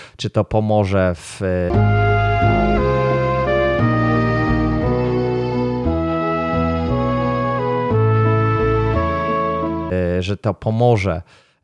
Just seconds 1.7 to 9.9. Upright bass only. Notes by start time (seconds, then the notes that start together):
1.74 G#1
2.42 G#1
2.76 C2
3.79 A#1
4.47 A#1
4.82 B1
5.84 E2
6.53 E2
6.87 B1
7.90 A1
8.59 A1
8.93 E2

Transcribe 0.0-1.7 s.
czy to pomoże, w,